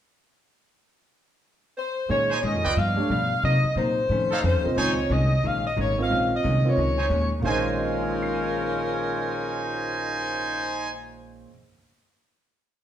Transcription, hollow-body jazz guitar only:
2.10 A#2 D#3 G#3 C#4
2.43 A#2 D#3 G#3 C#4
2.76 G2 F3 B3 D4
3.10 G2 F3 B3 D4
3.43 C3 F#3 A#3 D#4
3.77 C3 F#3 A#3 D#4
4.10 F2 D#3 A3 C#4
4.43 F2 D#3 A3 C#4
4.77 A#2 D#3 G#3 C#4
5.10 A#2 D#3 G#3 C#4
5.43 A#2 D#3 G#3 C#4
5.76 A#2 D#3 G#3 C#4
6.10 A#2 D#3 G#3 C#4
6.44 A#2 D#3 G#3 C#4
6.77 A#2 D#3 G#3 C#4
7.10 A#2 D#3 G#3 C#4
7.39 A#2
7.46 D#3
7.51 G#3
7.56 C#4

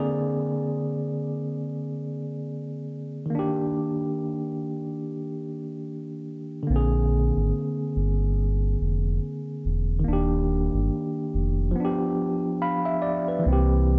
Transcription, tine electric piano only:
Already playing: D3 A#3 C4 D5
0.00 G#4
3.26 D#3
3.30 A#3
3.35 D4
3.39 G4
6.63 D3
6.67 A#3
6.71 C4
6.76 G#4
9.99 D#3
10.04 A#3
10.08 D4
10.13 G4
11.71 F3
11.76 B3
11.80 D4
11.85 G4
12.62 F5 B5
12.85 E5
13.02 D5
13.28 B4
13.39 E3
13.43 A#3
13.48 C4
13.53 G4

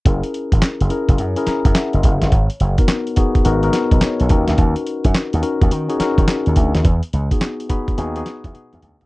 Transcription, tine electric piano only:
0.05 C#4 E4 G#4 A#4
0.90 C#4 E4 G#4 A#4
1.36 C#4 E4 G#4 A#4
1.48 A#5
1.65 F#5
1.75 E5
1.94 D#5
2.22 C#5
2.78 B3 D#4 F#4 A#4
3.16 B3 D#4 F#4 G#4
3.44 B3 D#4 F#4 A#4
3.63 B3 D#4 F#4 A#4
3.92 D#5
4.02 C#5
4.20 B4
4.29 C#4 D#4 F#4 A#4
5.42 C#4 D#4 F#4 A#4
5.89 C#4 D#4 F#4 G#4
5.99 C#4 D#4 F#4 A#4
7.31 B3 D#4 F#4 G#4
7.69 B3 D#4 F#4 G#4 B5
7.97 B3 D#4 F#4 G#4 G#5
8.16 B3 D#4 F#4 G#4
8.54 B3 D#4 F#4 G#4 D#5

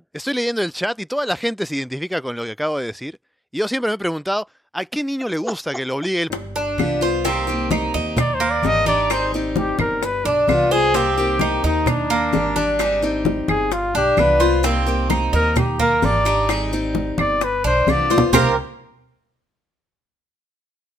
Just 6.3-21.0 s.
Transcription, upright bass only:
Already playing: G1
6.78 C2
7.94 D#2
8.63 G#1
9.79 G1
10.25 B1
10.48 C2
11.63 D#2
12.33 G#1
13.48 G1
13.94 B1
14.18 C2
15.33 D#2
16.02 G#1
17.18 G1
17.64 B1
17.87 C2
18.33 C2

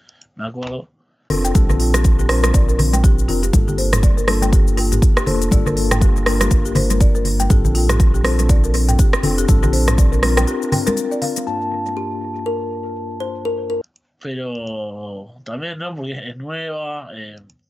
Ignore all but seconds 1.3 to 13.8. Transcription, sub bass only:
1.30 F1
1.55 A#1
2.54 A#1
3.29 F1
3.53 G1
5.27 F1
5.52 G1
6.51 G1
7.50 A#1
9.24 F1
9.49 A#1

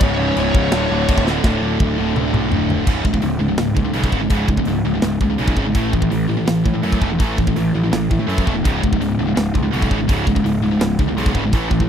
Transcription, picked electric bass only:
0.01 C#1
0.36 C#1
0.54 C#1
0.71 D1
0.90 D1
1.09 D1
1.44 D1
1.61 D1
1.80 D1
1.98 D1
2.16 D1
2.33 B1
2.51 D1
2.87 C#1
3.05 C#1
3.22 C#1
3.39 C#1
3.58 C#1
3.77 C#2
3.93 B1
4.12 G#1
4.30 C#1
4.48 C#1
4.66 C#1
4.85 C#1
5.02 C#1
5.21 C#2
5.39 B1
5.56 G#1
5.76 A1
5.93 A1
6.11 A1
6.28 A1
6.47 A1
6.65 A2
6.83 F#2
7.01 E1
7.20 A1
7.38 A1
7.56 A1
7.74 A1
7.92 A1
8.11 A2
8.28 F#2
8.47 E1
8.66 C#1
8.84 C#1
8.99 C#1
9.19 C#1
9.36 C#1
9.55 C#2
9.73 B1
9.91 G#1
10.09 C#1
10.27 C#1
10.45 C#1
10.62 C#1
10.79 C#1
10.99 C#2
11.16 B1
11.35 G#1
11.53 A1
11.70 A1

